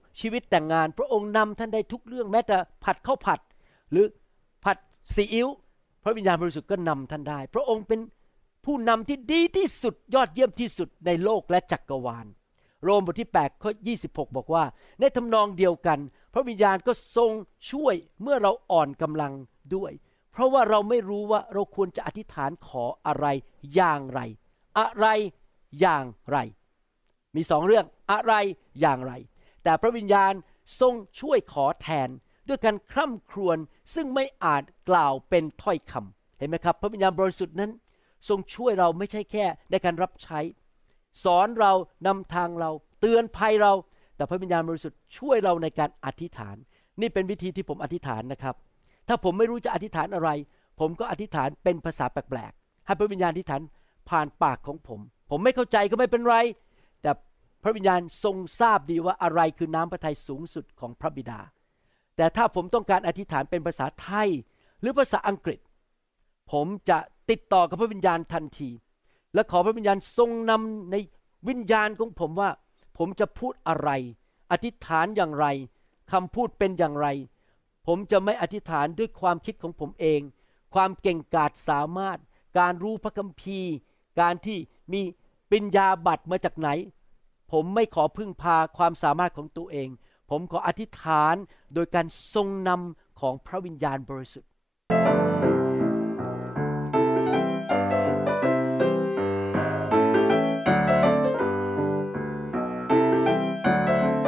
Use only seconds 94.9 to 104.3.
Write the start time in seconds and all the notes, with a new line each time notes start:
Already playing: F1 F2 F3 A3 C4 A4 C5 F5
94.91 E5
95.05 G1 G2 F3 A3 B3 A4 B4 D5
95.42 C2 C3 E4 G4 C5
95.80 A1 A2
96.18 B1 B2
96.56 D2 D3
96.93 C3 E4 A4
97.16 G4
97.26 F#5
97.33 E3 G3 C4 E5 G5
97.69 G2 B3 D5 F5
97.91 C5 E5
98.06 D3 G3 B3
98.27 B4 D5
98.42 C3 E4 C5 E5
98.80 E3 G3 C4 G4 C5
99.17 G2
99.54 G#1 G#2
99.91 A2 C#4 E4 A4
100.14 E4 G4
100.29 E3 A3 C#4 E5 G5
100.66 D2 F#3 D5 F#5
100.87 C5 E5
101.03 D3 A3 C4 A4 D5
101.24 C5
101.34 A#4
101.39 G2 B3 G4 B4
101.77 D3 G3 D4
102.14 D2
102.53 B1 B2
102.89 C3 E4 A4
103.12 E4 G4
103.26 E3 G3 C4 E5 G5
103.64 D2 F#3 D5 F#5
103.87 C5 E5
104.02 D3 A3 C4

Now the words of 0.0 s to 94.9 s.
ชีวิตแต่งงาน พระองค์นำท่านได้ทุกเรื่องแม้แต่ผัดข้าวผัดหรือผัดซีอิ๊วพระวิญญาณบริสุทธิ์ก็นำท่านได้ พระองค์เป็นผู้นำที่ดีที่สุดยอดเยี่ยมที่สุดในโลกและจักกรวาล โรมบทที่8ข้อ 26 บอกว่า ในทำนองเดียวกันพระวิญญาณก็ทรงช่วยเมื่อเราอ่อนกำลังด้วยเพราะว่าเราไม่รู้ว่าเราควรจะอธิษฐานขออะไรอย่างไรอะไรอย่างไรมีสองเรื่องอะไรอย่างไรแต่พระวิญญาณทรงช่วยขอแทนด้วยการคร่ำครวญซึ่งไม่อาจกล่าวเป็นถ้อยคำเห็นไหมครับ พระวิญญาณบริสุทธิ์นั้นทรงช่วยเราไม่ใช่แค่ในการรับใช้สอนเรานำทางเราเตือนภัยเราแต่พระวิญญาณบริสุทธิ์ช่วยเราในการอธิษฐานนี่เป็นวิธีที่ผมอธิษฐานนะครับถ้าผมไม่รู้จะอธิษฐานอะไรผมก็อธิษฐานเป็นภาษาแปลกๆให้พระวิญญาณอธิษฐานผ่านปากของผม ผมไม่เข้าใจก็ไม่เป็นไรแต่พระวิญญาณทรงทราบดีว่าอะไรคือน้ำพระทัยสูงสุดของพระบิดาแต่ถ้าผมต้องการอธิษฐานเป็นภาษาไทยหรือภาษาอังกฤษผมจะติดต่อกับพระวิญญาณทันทีและขอพระวิญญาณทรงนำในวิญญาณของผมว่าผมจะพูดอะไรอธิษฐานอย่างไรคำพูดเป็นอย่างไรผมจะไม่อธิษฐานด้วยความคิดของผมเองความเก่งกาจสามารถการรู้พระคัมภีร์การที่มีปริญญาบัตรมาจากไหนผมไม่ขอพึ่งพาความสามารถของตัวเองผมขออธิษฐานโดยการทรงนำของพระวิญญาณบริสุทธิ์